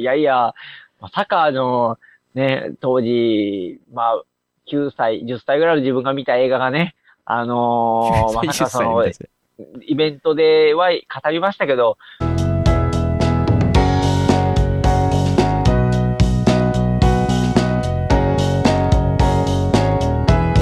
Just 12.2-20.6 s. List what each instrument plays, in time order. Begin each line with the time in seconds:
Already playing: fingered electric bass E1, grand piano E3 B3 E4 G#4 E5
12.38 fingered electric bass F#1, closed hi-hat
12.66 fingered electric bass E1, grand piano B3 E4 G#4 E5, kick, closed hi-hat
12.93 fingered electric bass E1, closed hi-hat
13.20 fingered electric bass E1, grand piano B3 E4 G#4 E5, snare
13.48 fingered electric bass E1, mid tom
13.61 floor tom
13.74 fingered electric bass F#1, grand piano C#4 F#4 G#4 A#4 F#5, kick, crash
14.02 fingered electric bass F#1, hi-hat pedal, open hi-hat
14.29 fingered electric bass F#1, grand piano C#4 F#4 G#4 A#4 F#5, snare, hi-hat pedal, open hi-hat
14.56 fingered electric bass F#1, kick, hi-hat pedal, open hi-hat
14.84 fingered electric bass F#1, grand piano C#4 F#4 G#4 A#4 F#5, kick, hi-hat pedal, open hi-hat
15.11 fingered electric bass F#1, hi-hat pedal, open hi-hat
15.25 snare
15.38 fingered electric bass G#1, grand piano C#4 F#4 G#4 A#4 F#5, snare, hi-hat pedal, open hi-hat
15.65 fingered electric bass B1, grand piano B2 F#4 B4 D#5, kick, hi-hat pedal, open hi-hat
15.92 hi-hat pedal, open hi-hat
16.20 fingered electric bass B1, kick, hi-hat pedal, open hi-hat
16.47 fingered electric bass B1, grand piano F#4 B4 D#5, snare, hi-hat pedal, open hi-hat
16.74 fingered electric bass B1, hi-hat pedal, open hi-hat
17.01 fingered electric bass B1, grand piano F#4 B4 F#5, kick, hi-hat pedal, open hi-hat
17.28 fingered electric bass B1, hi-hat pedal, open hi-hat
17.43 snare
17.55 fingered electric bass B1, grand piano F#4 B4 D#5, snare, hi-hat pedal, open hi-hat
17.83 fingered electric bass F1, hi-hat pedal, open hi-hat
18.10 fingered electric bass F#1, grand piano C#4 F#4 G#4 A#4 F#5, kick, hi-hat pedal, open hi-hat
18.37 fingered electric bass F#1, hi-hat pedal, open hi-hat
18.64 fingered electric bass F#1, grand piano C#4 F#4 G#4 A#4 D#5, snare, hi-hat pedal, open hi-hat
18.92 fingered electric bass F#1, kick, hi-hat pedal, open hi-hat
19.19 fingered electric bass F#1, grand piano C#4 F#4 G#4 A#4 F#5, kick, hi-hat pedal, open hi-hat
19.46 fingered electric bass F#1, hi-hat pedal, open hi-hat
19.73 fingered electric bass G#1, grand piano C#4 F#4 G#4 A#4 C#5, snare, hi-hat pedal, open hi-hat
20.00 fingered electric bass D#1, hi-hat pedal, open hi-hat
20.27 fingered electric bass E1, grand piano E3 G#4 B4 E5, kick, hi-hat pedal, open hi-hat
20.55 fingered electric bass E1, kick, hi-hat pedal, open hi-hat